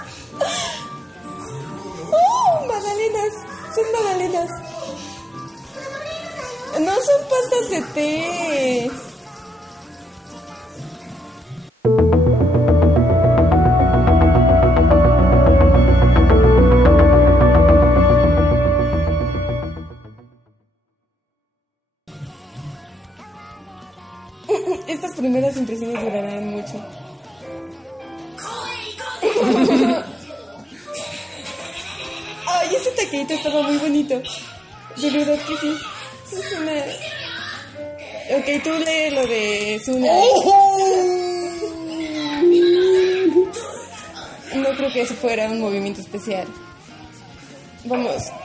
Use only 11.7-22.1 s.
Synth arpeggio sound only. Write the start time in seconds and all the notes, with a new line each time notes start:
11.85 B2
11.98 E2
12.12 E2
12.27 B2
12.41 F#2
12.54 B2
12.68 E2
12.82 E2
12.96 B2
13.10 F#2
13.24 B2
13.38 E2
13.52 E2
13.65 B2
13.79 F#2
13.93 B2
14.07 E2
14.21 E2
14.35 B2
14.49 F#2
14.63 B2
14.76 E2
14.91 E2
15.04 B2
15.19 F#2
15.32 B2
15.46 E2
15.60 E2
15.74 B2
15.88 F#2
16.02 B2
16.16 E2
16.30 E2
16.43 B2
16.57 F#2
16.71 B2
16.85 E2
16.99 E2
17.13 B2
17.27 F#2
17.41 B2
17.54 E2
17.68 E2
17.82 B2
17.96 F#2
18.10 B2
18.23 E2
18.37 E2
18.51 B2
18.65 F#2
18.79 B2
18.93 E2
19.07 E2
19.21 B2
19.35 F#2
19.49 B2
19.62 E2
19.76 E2
19.90 B2
20.04 A2
20.18 B2
20.32 B2
20.46 A2
20.60 A2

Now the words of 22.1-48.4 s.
Estas primeras impresiones durarán mucho. Ay, ese taquito estaba muy bonito. De verdad que sí. Es una... Ok, tú lee lo de Suna. No creo que eso fuera un movimiento especial. Vamos,